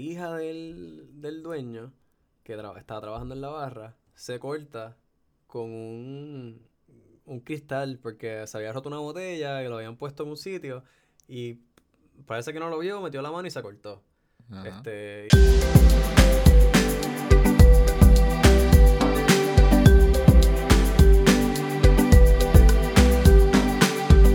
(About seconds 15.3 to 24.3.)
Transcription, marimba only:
\new Staff \with { instrumentName = "Marimba" } { \time 4/4 \key g \major \tempo 4 = 106 g'16 r8 c''16 r8 c''16 r16 b'16 r16 a'16 r4 r16 | b'16 r8 b'8 r16 g'8 b'16 r8 a'16 g'8. r16 | g'16 r8 c''16 r8 a'16 r16 g'16 r16 a'16 r4 r16 | b'16 r8 a'8 r16 b'8 g'8. r16 a'16 r16 g'16 r16 | }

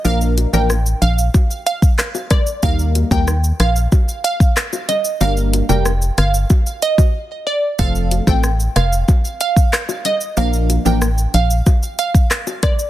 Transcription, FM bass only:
\new Staff \with { instrumentName = "FM bass" } { \clef bass \time 4/4 \key bes \major \tempo 4 = 93 bes,,8. a,,8. bes,,8 r2 | ees,8. ees,8. bes,,8 r2 | g,,8. f,,8. g,,8 r2 | f,,8. a,,8. f,,8 r2 |
bes,,8. a,,8. bes,,8 r2 | }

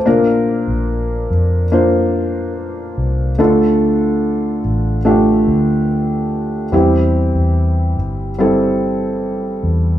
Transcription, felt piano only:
<<
  \new Staff \with { instrumentName = "Felt piano" } { \time 4/4 \key d \minor \tempo 4 = 72 << { c''16 r2. r8. | r1 | r1 | } \\ { <bes d' f' bes'>2 <bes d' f' c''>2 | <a d' f' a'>2 <a d' f' g'>2 | <g c' e' g'>2 <g c' e' a'>2 | } >> }
  \new Staff \with { instrumentName = "Felt piano" } { \clef bass \time 4/4 \key d \minor bes,4. r2 r8 | d4. r2 r8 | e4. r2 r8 | }
>>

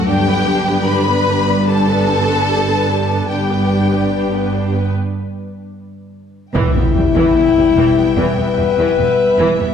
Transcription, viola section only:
\new Staff \with { instrumentName = "Viola section" } { \time 4/4 \key g \major \tempo 4 = 74 <d' g'>16 <b b'>16 <d' g'>16 <b b'>16 <d' g'>16 <b b'>16 <d' g'>16 <b b'>16 <d' g'>16 <b b'>16 <d' g'>16 <b b'>16 <d' g'>16 <b b'>16 <d' g'>16 <b b'>16 | <d' g'>16 <b b'>16 <d' g'>16 <b b'>16 <d' g'>16 <b b'>16 <d' g'>16 <b b'>16 r2 | \key e \minor e16 b16 g16 e16 b16 g16 e16 b16 e16 b16 g16 e16 b16 r16 e16 b16 | }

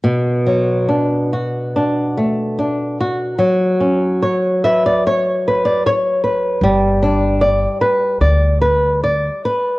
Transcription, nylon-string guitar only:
\new Staff \with { instrumentName = "Nylon-string guitar" } { \time 4/4 \key b \minor \tempo 4 = 73 << { r1 | r4. e''16 d''16 cis''8. d''16 cis''4 | r1 | } \\ { b,8 fis8 d'8 fis'8 d'8 a8 d'8 fis'8 | fis8 cis'8 cis''8 b'8 cis''8 b'8 cis''8 b'8 | g8 d'8 d''8 b'8 d''8 b'8 d''8 b'8 | } >> }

